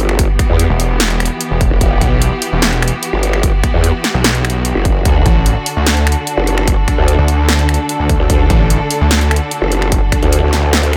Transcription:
Already playing: G1 E3 B3 F#4 G4
0.09 finger snap
0.19 kick, closed hi-hat
0.39 finger snap, kick, closed hi-hat
0.50 E2
0.59 closed hi-hat
0.70 E1
0.80 open hi-hat
1.00 snare, closed hi-hat
1.10 closed hi-hat
1.20 finger snap, closed hi-hat
1.25 closed hi-hat
1.41 closed hi-hat
1.51 E1
1.61 kick, closed hi-hat
1.71 E1
1.81 E1, kick, closed hi-hat
2.01 B1, kick, closed hi-hat
2.22 closed hi-hat
2.42 open hi-hat
2.52 E1
2.62 snare, closed hi-hat
2.73 closed hi-hat
2.82 finger snap, closed hi-hat
2.88 closed hi-hat
3.03 closed hi-hat
3.13 G1
3.23 closed hi-hat
3.33 finger snap
3.43 kick, closed hi-hat
3.64 finger snap, kick, closed hi-hat
3.74 E2
3.84 closed hi-hat
4.04 snare, open hi-hat
4.14 B1
4.24 snare, closed hi-hat
4.35 closed hi-hat
4.45 finger snap, closed hi-hat
4.50 closed hi-hat
4.65 closed hi-hat
4.75 F#1
4.85 kick, closed hi-hat
5.05 D2 D3 D4 A4, kick, closed hi-hat
5.20 A4
5.26 A1, kick, closed hi-hat
5.46 closed hi-hat
5.66 open hi-hat
5.77 D2
5.87 snare, closed hi-hat
5.97 closed hi-hat
6.07 finger snap, closed hi-hat
6.12 closed hi-hat
6.27 closed hi-hat
6.37 F#1
6.47 closed hi-hat
6.58 finger snap
6.68 kick, closed hi-hat
6.88 finger snap, kick, closed hi-hat
6.98 D2
7.08 closed hi-hat
7.18 D2
7.28 open hi-hat
7.49 snare, closed hi-hat
7.59 closed hi-hat
7.69 finger snap, closed hi-hat
7.74 closed hi-hat
7.89 closed hi-hat
8.00 D2
8.09 kick, closed hi-hat
8.20 D2
8.30 D2, kick, closed hi-hat
8.50 A1, kick, closed hi-hat
8.70 closed hi-hat
8.91 open hi-hat
9.01 D2
9.11 snare, closed hi-hat
9.21 closed hi-hat
9.31 finger snap, closed hi-hat
9.36 closed hi-hat
9.51 closed hi-hat
9.62 F#1
9.72 closed hi-hat
9.82 finger snap
9.92 kick, closed hi-hat
10.12 finger snap, kick, closed hi-hat
10.22 D2, closed hi-hat
10.33 closed hi-hat
10.43 D2
10.53 snare, open hi-hat
10.73 snare, closed hi-hat, reverse cymbal
10.83 closed hi-hat
10.93 finger snap, closed hi-hat

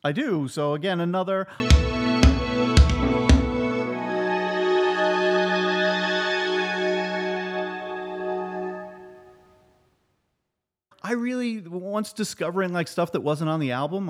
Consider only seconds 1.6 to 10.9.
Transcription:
Already playing: B3 A4 E5 C#6
1.70 kick, closed hi-hat
1.85 closed hi-hat
1.96 open hi-hat
2.11 closed hi-hat
2.23 kick, snare
2.37 closed hi-hat
2.51 open hi-hat
2.65 closed hi-hat
2.77 kick, closed hi-hat
2.90 kick, open hi-hat
3.03 snare, open hi-hat
3.18 closed hi-hat
3.29 kick, snare
3.43 closed hi-hat
3.56 open hi-hat
3.70 closed hi-hat
3.82 F#4 D#5 G#5 A5

